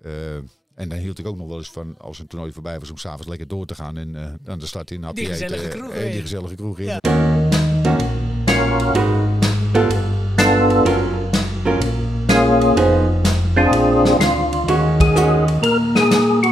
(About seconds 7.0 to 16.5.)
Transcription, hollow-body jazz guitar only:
X:1
M:4/4
L:1/8
Q:"Swing" 1/4=126
K:Gblyd
V:1 name="Hollow-body jazz guitar"
[E,B,DG] z2 [E,B,DG] z4 | [A,EG_c] z2 [=G,_CF=A] z4 | [G,DFB] z2 [G,DFB] z4 | [F,_CEA] z2 [A,=DF] z4 |
[E,A,DG]2 [E,A,DG] z4 z |]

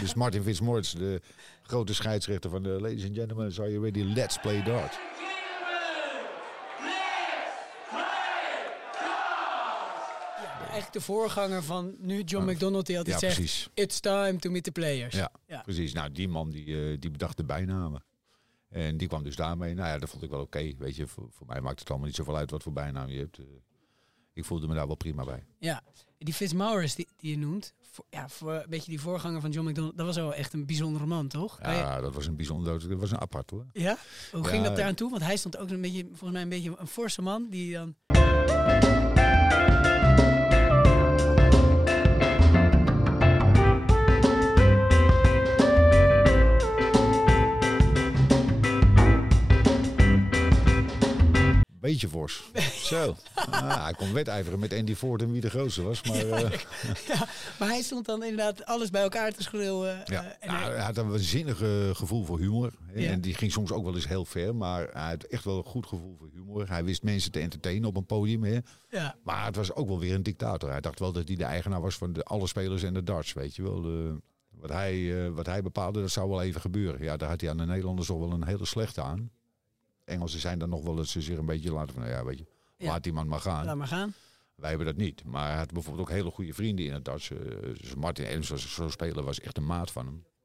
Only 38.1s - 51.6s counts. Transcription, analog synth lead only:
X:1
M:4/4
L:1/16
Q:"Swing 16ths" 1/4=89
K:Am
V:1 name="Analog synth lead"
c2 e2 e2 g2 f2 f e4 d | c8 z8 | G2 A2 A2 c2 c4 d4 | c2 A8 z6 |
z16 |]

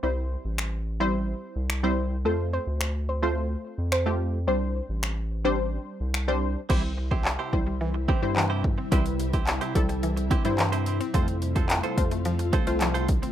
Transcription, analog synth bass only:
X:1
M:4/4
L:1/16
Q:1/4=108
K:C
V:1 name="Analog synth bass" clef=bass
C,,3 A,,,8 C,,4- C,, | F,,3 D,,8 F,,4- F,, | C,,3 A,,,8 C,,4- C,, | C,,6 C,,4- C,, G,,4- G,, |
C,,6 C,,4- C,, G,,4- G,, | F,,6 F,,4- F,, C,,4- C,, |]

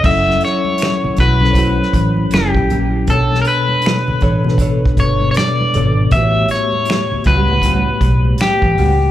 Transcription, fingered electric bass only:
X:1
M:4/4
L:1/16
Q:"Swing 16ths" 1/4=79
K:F#phr
V:1 name="Fingered electric bass" clef=bass
F,,,2 z4 B,,,4 A,,,2 F,,, ^A,,, A,,,2 | B,,,2 z4 A,,,4 G,,,2 z2 ^G,,,2 | A,,,2 z4 C,,4 B,,,2 z A,,, C,,2 |]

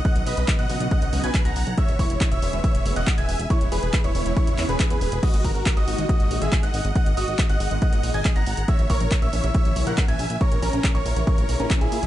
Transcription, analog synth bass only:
X:1
M:4/4
L:1/16
Q:1/4=139
K:G#m
V:1 name="Analog synth bass" clef=bass
z B,,, B,,, B,,, z B,,, B,,, B,,, z B,,, C,, B,,, z B,,, B,,, B,,, | z E,,, E,,, E,,, z E,,, E,,, E,,, z E,,, F,,, E,,, z E,,, E,,, E,,, | z E,,, E,,, E,,, z E,,, E,,, E,,, z E,,, E,, E,,, z E,, E,,, E,,, | z G,,, G,,, G,,, z G,,, G,,, G,,, z G,,, A,,, G,,, z G,,, G,,, G,,, |
z G,,, G,,, G,,, z G,,, G,,, G,,, z G,,, A,,, G,,, z G,,, G,,, G,,, | z A,,, A,,, A,,, z A,,, A,,, A,,, z A,,, B,,, A,,, z A,,, A,,, A,,, | z A,,, A,,, A,,, z A,,, A,,, A,,, z A,,, B,,, A,,, z A,,, A,, A,,, |]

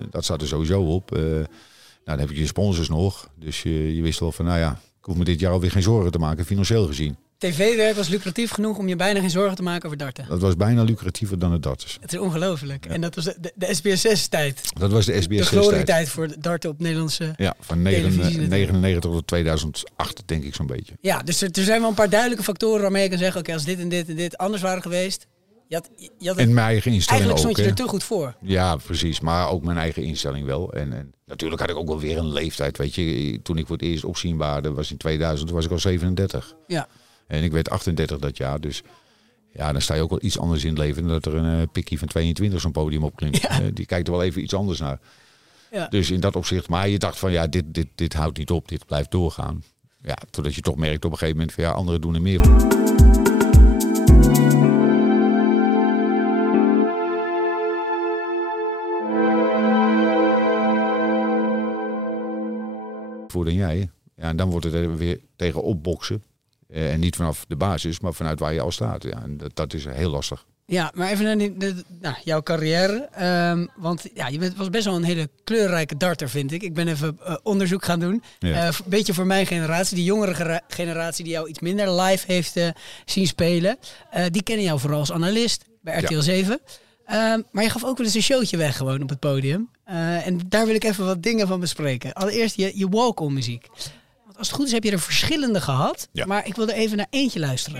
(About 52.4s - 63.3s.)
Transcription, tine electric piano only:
X:1
M:4/4
L:1/8
Q:"Swing 16ths" 1/4=110
K:Am
V:1 name="Tine electric piano"
[A,B,CEG]6 [D,A,B,CE^F]2 | [A,CDFG]6- [A,CDFG] [A,CDFG] | z8 | z8 |
z8 |]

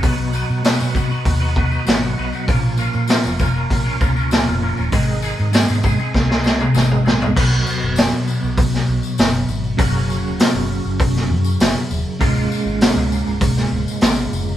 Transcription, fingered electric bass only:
X:1
M:4/4
L:1/16
Q:1/4=99
K:Cblyd
V:1 name="Fingered electric bass" clef=bass
C,,3 C,2 C,2 z E,,4 A,,,2 C,, z | B,,,3 B,,2 F,,,3 B,,,2 D,,3 F,,,2 E,,, | A,,,3 A,,2 A,,2 z =C,,4 A,,,2 B,,,2 | C,,2 z G,,,2 C,2 C,,3 C,, z G,,,2 A,,,2 |
G,,,3 E,,, z G,,,2 G,,,3 G,,2 G,,, z E,,, z | D,,,2 z A,,,2 D,,2 D,,,3 D,,, z A,,,2 F,,,2 |]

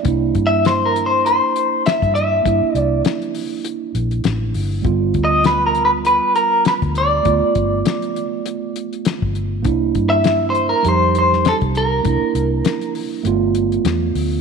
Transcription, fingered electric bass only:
X:1
M:4/4
L:1/16
Q:"Swing 16ths" 1/4=100
K:Cmix
V:1 name="Fingered electric bass" clef=bass
C,,2 G,,8 z3 G,,3 | G,, z C,,2 z6 B,,,2 A,,,2 G,,,2 | G,,,2 D,,8 z3 D,,3 | D,, z G,,,2 z8 z G,,,3 |
C,,2 G,,6 F,,4- F,, C,,3 | C,, z C,,2 z4 G,,,4 E,,2 D,,2 |]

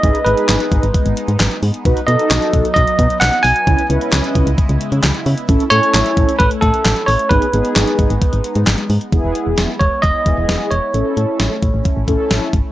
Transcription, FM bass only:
X:1
M:4/4
L:1/16
Q:1/4=132
K:E
V:1 name="FM bass" clef=bass
G,,, z G,,, z G,,, z G,,, G,,, z G,,, z G,, G,,, z G,, z | B,,, z B,, z B,,, z B,,, z B,,, z B,, z B,,, z B,,, z | C,, z C,, z C,, z C,, C,, z C,, z C, C,, z C, z | A,,, z A,, z A,,, z A,,, z A,,, z A,, z A,,, z A,,, z |
G,,, z G,,, z G,,, z G,,, G,,, z G,,, z G,, G,,, z G,, z | E,,, E,,, z E,,, E,,, z E,,, z E,,, z E,,, E,,, E,,, z E,,, z | A,,, z A,, z A,,, z A,,, A,,, z A,,, A,,, z A,,, z G,,, z |]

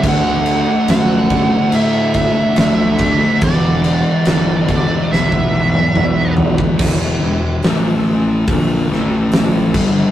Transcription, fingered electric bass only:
X:1
M:4/4
L:1/8
Q:1/4=71
K:Dmix
V:1 name="Fingered electric bass" clef=bass
D,,2 F,,2 A,,2 D,,2 | E,,,2 G,,,2 B,,,2 B,,,2 | E,,, E,,, A,,,2 ^A,,, =A,,,2 G,,, |]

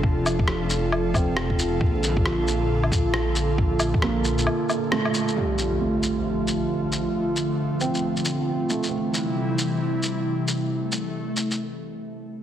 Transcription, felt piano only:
X:1
M:4/4
L:1/16
Q:"Swing 16ths" 1/4=135
K:Dm
V:1 name="Felt piano"
D3 z6 z C6- | C z12 z3 | z4 B,6- B, z A,4 | G,4 A,6- A, z4 z |
z6 C6- C z A, C- | C3 z12 z | z16 |]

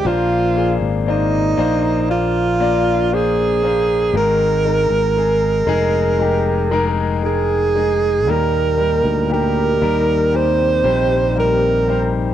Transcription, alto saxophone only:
X:1
M:4/4
L:1/16
Q:1/4=58
K:Eb
V:1 name="Alto saxophone"
F3 z E4 F4 A4 | B8- B3 z A4 | B4 B4 c4 B3 z |]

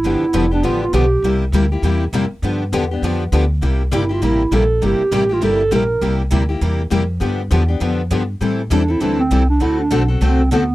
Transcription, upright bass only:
X:1
M:4/4
L:1/8
Q:"Swing" 1/4=201
K:C
V:1 name="Upright bass" clef=bass
G,,, z F,,,2 A,,,2 B,,,2 | C,,2 D,,2 E,,2 F,, z | G,,2 E,,2 F,,2 D,,2 | C,,2 G,,,2 A,,,2 _B,,,2 |
G,,, z A,,,2 G,,,2 _B,,,2 | C,,2 D,,2 E,,2 F,,2 | G,,2 E,,2 F,,2 G,,2 | A,,2 E,,2 D,,2 C,,2 |
D,,2 B,,,2 C,,2 D,,2 |]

